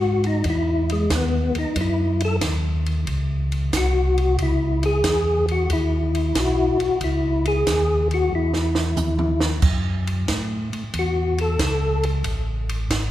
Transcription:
Already playing: G#2 F#4
0.24 D#4, ride
0.44 E2, kick, ride
0.50 E4
0.89 G#3, ride
1.10 D#2, kick, snare, hi-hat pedal, ride
1.15 B3
1.55 D#2 D#4, ride
1.76 F#2, kick, ride
1.81 E4
2.20 ride
2.25 A4
2.41 D#2, kick, snare, hi-hat pedal, ride
2.86 ride
3.07 C#2, kick, ride
3.52 ride
3.73 C2, kick, snare, hi-hat pedal, ride
3.77 F#4
4.18 ride
4.38 C#2 E4, kick, ride
4.83 G#4, ride
5.04 E2, kick, snare, hi-hat pedal, ride
5.48 F#4, ride
5.70 D#2 E4, kick, ride
6.15 ride
6.35 B1, kick, snare, hi-hat pedal, ride
6.39 F#4
6.80 B1, ride
7.01 C#2 E4, kick, ride
7.45 G#4, ride
7.66 D#2, kick, snare, hi-hat pedal, ride
8.11 F#4, ride
8.32 E2 E4
8.54 snare
8.75 snare
8.96 D#2, hi-hat pedal, mid tom
9.19 mid tom
9.40 snare
9.62 F#2, kick, crash
10.07 ride
10.28 A2, kick, snare, hi-hat pedal, ride
10.73 A2, ride
10.94 E2, kick, ride
10.99 F#4
11.38 A4, ride
11.59 C#2, kick, snare, hi-hat pedal, ride
11.63 A4
12.03 ride
12.24 A1, kick, ride
12.69 ride
12.90 G#1, kick, snare, hi-hat pedal, ride

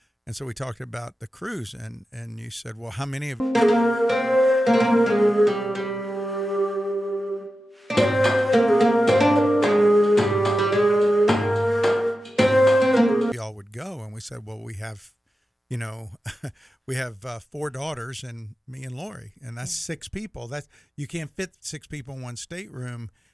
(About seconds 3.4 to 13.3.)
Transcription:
3.55 A#3 A#4
3.62 G#4
3.68 A#3 A#4
4.09 C4 C5
4.67 A#3 A#4
4.73 C4
4.80 A#3
5.06 G#3 A#4
5.11 G#4
5.47 G3 G4
5.75 G3 G4
7.90 D4
7.97 C4 D5, riq, darbuka dum
8.04 C5
8.24 riq, darbuka tek
8.39 riq
8.52 A#3 A#4, riq, darbuka ka
8.69 G#4
8.80 A#3 A#4, riq, darbuka ka
9.07 C4 C5, riq, darbuka dum
9.20 D4 D5
9.35 A#4, riq
9.62 G#3 G#4, riq, darbuka tek
10.04 riq
10.17 G3 G#4, riq, darbuka dum
10.24 G4
10.45 riq, darbuka tek
10.59 G3, riq
10.72 G#3 G#4, riq, darbuka ka
11.01 riq, darbuka ka
11.28 A#3 A#4, riq, darbuka dum
11.56 riq
11.84 riq, darbuka tek
12.25 riq
12.38 C4 C5, riq, darbuka dum
12.67 riq, darbuka tek
12.80 C4, riq
12.94 A#3 A#4, riq, darbuka ka
13.09 G#4
13.21 A#4, riq, darbuka ka

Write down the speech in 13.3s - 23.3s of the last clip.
y'all would go?" And we said, "Well, we have you know, we have uh, four daughters and me and Lori, and that's six people. That's you can't fit six people in one stateroom.